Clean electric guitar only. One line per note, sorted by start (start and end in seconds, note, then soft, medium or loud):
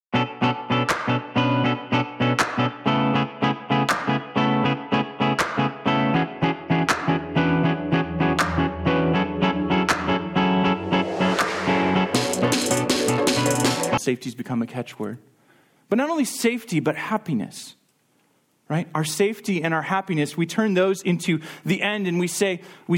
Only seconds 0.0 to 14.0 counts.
0.14 0.21 B2 medium
0.14 0.21 B3 medium
0.14 0.22 C#4 medium
0.14 0.22 D4 medium
0.14 0.22 A4 medium
0.42 0.49 B2 loud
0.42 0.49 B3 medium
0.42 0.50 C#4 medium
0.42 0.50 D4 medium
0.42 0.50 A4 loud
0.70 0.81 B2 medium
0.70 0.82 B3 medium
0.70 0.82 C#4 medium
0.70 0.82 D4 medium
0.70 0.82 A4 medium
1.07 1.15 B2 medium
1.07 1.15 B3 medium
1.07 1.15 C#4 medium
1.07 1.16 D4 medium
1.07 1.16 A4 medium
1.36 1.62 B2 medium
1.36 1.62 B3 medium
1.36 1.62 C#4 medium
1.36 1.63 D4 medium
1.36 1.63 B4 medium
1.64 1.71 B2 medium
1.64 1.71 B3 medium
1.64 1.72 C#4 medium
1.64 1.72 D4 medium
1.64 1.72 A4 medium
1.92 1.99 B2 medium
1.92 1.99 B3 medium
1.92 2.00 C#4 medium
1.92 2.00 D4 medium
1.92 2.00 A4 loud
2.20 2.31 B2 medium
2.20 2.32 B3 medium
2.20 2.32 C#4 medium
2.20 2.32 D4 medium
2.20 2.33 A4 medium
2.57 2.65 B2 medium
2.57 2.65 B3 medium
2.57 2.65 C#4 medium
2.57 2.66 D4 medium
2.57 2.66 A4 medium
2.86 3.12 C#3 medium
2.86 3.12 A3 medium
2.86 3.12 B3 medium
2.86 3.13 E4 medium
2.86 3.13 A4 loud
3.14 3.21 C#3 medium
3.14 3.21 A3 medium
3.14 3.22 B3 medium
3.14 3.22 E4 medium
3.14 3.22 G#4 medium
3.42 3.49 C#3 medium
3.42 3.49 A3 medium
3.42 3.50 B3 medium
3.42 3.50 E4 medium
3.42 3.50 G#4 loud
3.70 3.82 C#3 medium
3.70 3.82 A3 medium
3.70 3.82 B3 medium
3.70 3.82 E4 medium
3.70 3.82 G#4 medium
4.07 4.15 C#3 medium
4.07 4.15 A3 medium
4.07 4.15 B3 medium
4.07 4.16 E4 medium
4.07 4.16 G#4 medium
4.36 4.62 C#3 medium
4.36 4.62 A3 medium
4.36 4.62 B3 medium
4.36 4.63 E4 medium
4.36 4.63 A4 loud
4.64 4.71 C#3 medium
4.64 4.71 A3 medium
4.64 4.72 B3 medium
4.64 4.72 E4 medium
4.64 4.72 G#4 medium
4.92 4.99 C#3 medium
4.92 4.99 A3 medium
4.92 5.00 B3 medium
4.92 5.00 E4 medium
4.92 5.00 G#4 loud
5.20 5.31 C#3 medium
5.20 5.32 A3 medium
5.20 5.32 B3 medium
5.20 5.32 E4 medium
5.20 5.32 G#4 medium
5.57 5.65 C#3 medium
5.57 5.65 A3 medium
5.57 5.65 B3 medium
5.57 5.66 E4 medium
5.57 5.66 G#4 medium
5.86 6.12 C#3 medium
5.86 6.12 A3 medium
5.86 6.12 B3 medium
5.86 6.13 E4 medium
5.86 6.13 A4 loud
6.14 6.21 E3 medium
6.14 6.21 B3 medium
6.14 6.21 C#4 medium
6.14 6.22 D4 medium
6.14 6.22 F#4 medium
6.14 6.22 G#4 medium
6.42 6.49 E3 medium
6.42 6.49 B3 medium
6.42 6.50 C#4 medium
6.42 6.50 D4 medium
6.42 6.50 F#4 medium
6.42 6.50 G#4 loud
6.70 6.81 E3 medium
6.70 6.82 B3 medium
6.70 6.82 C#4 medium
6.70 6.82 D4 medium
6.70 6.82 F#4 medium
6.70 6.82 G#4 medium
7.07 7.15 E3 medium
7.07 7.15 B3 medium
7.07 7.15 C#4 medium
7.07 7.15 D4 medium
7.07 7.16 F#4 medium
7.07 7.16 G#4 medium
7.36 7.62 E3 medium
7.36 7.62 B3 medium
7.36 7.62 C#4 medium
7.36 7.62 D4 medium
7.36 7.63 F#4 medium
7.36 7.63 B4 loud
7.63 7.71 E3 medium
7.63 7.71 B3 medium
7.63 7.71 C#4 medium
7.63 7.72 D4 medium
7.63 7.72 F#4 medium
7.63 7.72 G#4 medium
7.92 7.99 E3 loud
7.92 7.99 B3 medium
7.92 8.00 C#4 medium
7.92 8.00 D4 medium
7.92 8.00 F#4 medium
7.92 8.00 G#4 loud
8.20 8.31 E3 medium
8.20 8.32 B3 medium
8.20 8.32 C#4 medium
8.20 8.32 D4 medium
8.20 8.32 F#4 medium
8.20 8.32 G#4 medium
8.57 8.65 E3 medium
8.57 8.65 B3 medium
8.57 8.65 C#4 medium
8.57 8.65 D4 medium
8.57 8.66 F#4 medium
8.57 8.66 G#4 medium
8.85 9.12 E3 medium
8.85 9.12 B3 medium
8.85 9.12 C#4 medium
8.85 9.12 D4 medium
8.85 9.13 F#4 medium
8.85 9.13 B4 loud
9.14 9.21 F#3 medium
9.14 9.21 C#4 medium
9.14 9.22 E4 medium
9.14 9.22 G#4 medium
9.14 9.22 A4 medium
9.42 9.49 F#3 loud
9.42 9.49 C#4 medium
9.42 9.50 E4 medium
9.42 9.50 G#4 medium
9.42 9.50 A4 loud
9.70 9.81 F#3 medium
9.70 9.82 C#4 medium
9.70 9.82 E4 medium
9.70 9.82 G#4 medium
9.70 9.82 A4 medium
10.07 10.15 F#3 medium
10.07 10.15 C#4 medium
10.07 10.15 E4 medium
10.07 10.16 G#4 medium
10.07 10.16 A4 medium
10.36 10.62 F#3 medium
10.36 10.62 C#4 medium
10.36 10.62 E4 medium
10.36 10.63 G#4 medium
10.36 10.63 A4 loud
10.64 10.71 F#3 medium
10.64 10.71 C#4 medium
10.64 10.72 E4 medium
10.64 10.72 G#4 medium
10.64 10.72 A4 medium
10.92 10.99 F#3 medium
10.92 10.99 C#4 medium
10.92 11.00 E4 medium
10.92 11.00 G#4 medium
10.92 11.00 A4 loud
11.20 11.31 F#3 medium
11.20 11.32 C#4 medium
11.20 11.32 E4 medium
11.20 11.32 G#4 medium
11.20 11.32 A4 medium
11.67 11.93 F#3 medium
11.67 11.93 C#4 medium
11.67 11.94 E4 medium
11.67 11.94 G#4 medium
11.67 11.94 A4 loud
11.95 12.02 F#3 medium
11.95 12.03 C#4 medium
11.95 12.03 E4 medium
11.95 12.03 G#4 medium
11.95 12.03 A4 loud
12.14 12.21 B2 medium
12.14 12.21 B3 medium
12.14 12.22 C#4 medium
12.14 12.22 D4 medium
12.14 12.22 A4 medium
12.42 12.49 B2 loud
12.42 12.49 B3 medium
12.42 12.50 C#4 medium
12.42 12.50 D4 medium
12.42 12.50 A4 loud
12.70 12.82 B2 medium
12.70 12.82 B3 medium
12.70 12.82 C#4 medium
12.70 12.82 D4 medium
12.70 12.82 A4 medium
13.07 13.15 B2 medium
13.07 13.15 B3 medium
13.07 13.15 C#4 medium
13.07 13.16 D4 medium
13.07 13.16 A4 medium
13.36 13.62 B2 medium
13.36 13.62 B3 medium
13.36 13.62 C#4 medium
13.36 13.63 D4 medium
13.36 13.63 B4 loud
13.64 13.71 B2 medium
13.64 13.71 B3 medium
13.64 13.72 C#4 medium
13.64 13.72 D4 medium
13.64 13.72 A4 medium
13.92 13.97 B2 loud
13.92 13.97 B3 medium
13.92 13.97 C#4 medium
13.92 13.97 D4 medium
13.92 13.97 A4 loud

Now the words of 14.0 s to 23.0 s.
Safety's become a catchword. But not only safety, but happiness. Right? Our safety and our happiness, we turn those into the end and we say, we